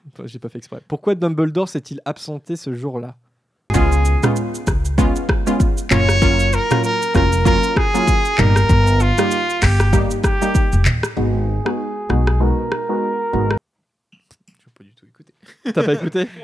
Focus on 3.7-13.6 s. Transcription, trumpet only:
X:1
M:4/4
L:1/8
Q:"Swing 16ths" 1/4=97
K:Abdor
V:1 name="Trumpet"
A2 z4 z d- | d B B B B A2 B- | B F2 =G z G2 z | A4 B4 |]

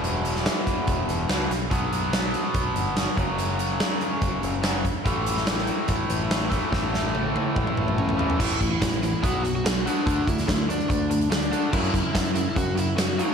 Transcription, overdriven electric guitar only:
X:1
M:4/4
L:1/8
Q:1/4=144
K:Amix
V:1 name="Overdriven electric guitar" clef=bass
[E,,B,,E,]6 [E,,B,,E,] z | [B,,F,B,]6- [B,,F,B,] [F,,C,F,]- | [F,,C,F,]6 [F,,C,F,] z | [A,,E,A,]6- [A,,E,A,] [A,,E,A,] |
[A,,E,A,]6- [A,,E,A,] [A,,E,A,] | [A,,E,A,] [A,,E,] [A,,E,] [A,,E,] [B,,F,B,] [B,,F,] [B,,F,] [B,,F,B,] | [D,A,D] [D,A,] [D,A,] [D,A,] [D,A,] [D,A,] [D,A,] [D,A,D] | [F,,C,F,] [F,,C,] [F,,C,] [F,,C,] [F,,C,] [F,,C,] [F,,C,] [F,,C,F,] |]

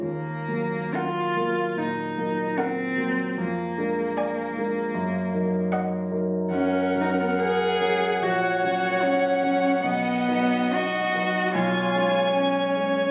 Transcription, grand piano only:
X:1
M:4/4
L:1/8
Q:1/4=74
K:Ebdor
V:1 name="Grand piano"
E,, [G,B,B]2 [G,B,B] B,, [G,B,B]2 [G,B,B] | F,, [A,=DB]2 [A,DB] G,, [G,EB]2 [G,EB] | [K:F#] F,, [F,CA]2 [F,CA] A,,, [F,Cc]2 [F,Cc] | B,,, [F,DB]2 [F,DB] B,,, [G,Cc]2 [G,Cc] |]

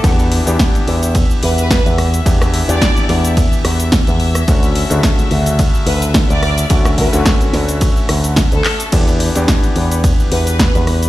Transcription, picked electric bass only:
X:1
M:4/4
L:1/16
Q:"Swing 16ths" 1/4=108
K:Edor
V:1 name="Picked electric bass" clef=bass
E,,3 E,, z2 E,,3 z E,,3 E,,3 | E,,3 E,, z2 E,,3 z E,,3 E,,3 | D,,3 D,, z2 D,,3 z D,,3 D,,3 | D,,3 D,, z2 D,,3 z D,,3 D,, z2 |
E,,3 E,, z2 E,,3 z E,,3 E,,3 |]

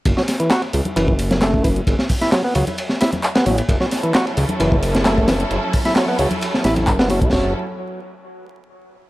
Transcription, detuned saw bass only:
X:1
M:4/4
L:1/16
Q:1/4=132
K:F#m
V:1 name="Detuned saw bass" clef=bass
F,,, z4 z C,, z F,,,6- F,,, z | F,,, z4 z C,, z6 z A,,, z | F,,, z4 z C,, z F,,,6- F,,, z | F,,, z4 z C,, z3 A,,,2 F,,,3 C,, |
F,,,2 z12 z2 |]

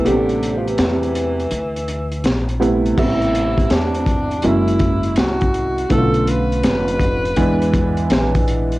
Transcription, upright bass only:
X:1
M:4/4
L:1/8
Q:"Swing 16ths" 1/4=82
K:Am
V:1 name="Upright bass" clef=bass
A,,,2 E,,2 D,,2 _B,,,2 | A,,,2 E,,2 ^F,,,2 C,,2 | B,,,2 F,,,2 E,,2 _B,,,2 |]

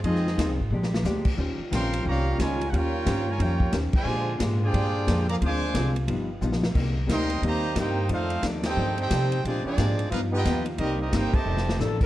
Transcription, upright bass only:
X:1
M:4/4
L:1/8
Q:"Swing" 1/4=179
K:Bb
V:1 name="Upright bass" clef=bass
F,,2 (3E,, C,, _A,,, B,,,2 D,,2 | E,, z B,,,2 C,,2 _D,,2 | E,,2 G,,2 F,,2 E,, z | B,,2 _A,,2 G,,2 F,,2 |
D,,2 C,,2 G,,,2 ^A,,,2 | C,,2 D,,2 E,,2 G,,2 | F,,2 E,,2 G,,2 C,2 | B,, z _A,,2 G,,2 ^D,,2 |
C,,2 G,,, z F,,,2 A,,,2 |]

